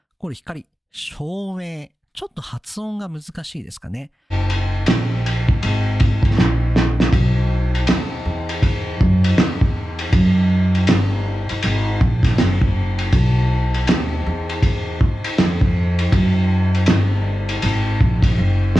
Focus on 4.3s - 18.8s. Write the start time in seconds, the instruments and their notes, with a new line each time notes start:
Already playing: upright bass F#1
4.50 ride
4.86 upright bass A#1, snare, hi-hat pedal, ride
5.26 ride
5.49 muted upright bass stroke, kick
5.63 upright bass G#1, ride
6.00 kick, ride
6.23 kick, ride
6.38 upright bass A#1, snare
6.76 snare
7.00 snare
7.13 upright bass B1, kick, ride
7.75 ride
7.87 upright bass D#2, snare, hi-hat pedal, ride
8.25 upright bass E2
8.49 ride
8.63 kick, ride
9.01 upright bass F#2, kick
9.24 ride
9.38 upright bass E2, snare, hi-hat pedal, ride
9.61 kick
9.99 ride
10.13 upright bass F#2, kick, ride
10.75 ride
10.87 upright bass G1, snare, hi-hat pedal, ride
11.49 muted upright bass stroke, ride
11.63 upright bass G#1, ride
12.01 upright bass A#1, kick
12.23 kick, snare, ride
12.38 upright bass F#1, snare, hi-hat pedal, ride
12.62 kick
12.99 ride
13.13 upright bass B1, kick, ride
13.74 ride
13.87 upright bass D#2, snare, hi-hat pedal, ride
14.26 upright bass E2
14.49 ride
14.63 kick, ride
15.01 kick
15.24 ride
15.38 upright bass F2, snare, hi-hat pedal, ride
15.61 kick
15.99 ride
16.12 upright bass F#2, kick, ride
16.74 ride
16.86 upright bass G1, snare, hi-hat pedal, ride
17.49 ride
17.62 upright bass G#1, ride
18.01 upright bass A#1, kick
18.23 kick, ride
18.38 upright bass F#1
18.76 snare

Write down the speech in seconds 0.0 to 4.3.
これ光、照明。ちょっと発音が難しいですかね。